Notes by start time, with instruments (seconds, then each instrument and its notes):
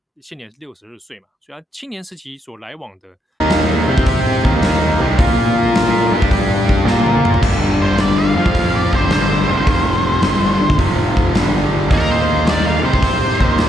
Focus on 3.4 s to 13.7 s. Already playing: picked electric bass D#2, distorted electric guitar D#3 A#3 D#4
3.50 snare, open hi-hat
3.88 picked electric bass C3, distorted electric guitar C4 G4 C5
3.98 kick
4.06 kick, open hi-hat
4.44 picked electric bass D#2, distorted electric guitar D#3 A#3 D#4, kick
4.62 snare, open hi-hat
5.00 picked electric bass C2, distorted electric guitar C3 G3 C4
5.19 picked electric bass A#2, distorted electric guitar A#3 F4 A#4, kick, open hi-hat
5.75 snare, open hi-hat
6.11 picked electric bass G2, distorted electric guitar G3 D4 G4
6.22 kick
6.31 kick, open hi-hat
6.69 kick
6.85 picked electric bass A#2, distorted electric guitar A#3 F4 A#4, snare
7.06 high tom
7.25 mid tom
7.34 floor tom
7.42 picked electric bass G1, distorted electric guitar G2 D3 G3, kick, crash
7.82 lead electric guitar C5
7.98 lead electric guitar D5, snare, open hi-hat
8.18 lead electric guitar F5
8.35 picked electric bass F2, distorted electric guitar F3 C4 F4
8.46 kick
8.55 kick, open hi-hat
8.75 lead electric guitar D5
8.92 picked electric bass G1, distorted electric guitar G2 D3 G3, lead electric guitar C5, kick
9.10 lead electric guitar C5, snare, open hi-hat
9.48 picked electric bass F1, distorted electric guitar F2 C3 F3
9.67 kick, open hi-hat
10.22 picked electric bass G1, distorted electric guitar G2 D3 G3, snare, open hi-hat
10.60 picked electric bass G1, distorted electric guitar G2 D3
10.70 kick
10.78 picked electric bass F1, distorted electric guitar F2 C3 F3, kick, open hi-hat
11.17 kick
11.33 picked electric bass G1, distorted electric guitar G2 D3 G3, snare, open hi-hat
11.89 picked electric bass D#2, distorted electric guitar D#3 A#3 D#4, lead electric guitar A#4, kick, open hi-hat
12.11 lead electric guitar C5
12.47 lead electric guitar D5, snare, open hi-hat
12.66 lead electric guitar F5
12.83 picked electric bass C3, distorted electric guitar C4 G4 C5, lead electric guitar C5
12.94 kick
13.03 kick, open hi-hat
13.40 picked electric bass D#2, distorted electric guitar D#3 A#3 D#4, kick
13.58 snare, open hi-hat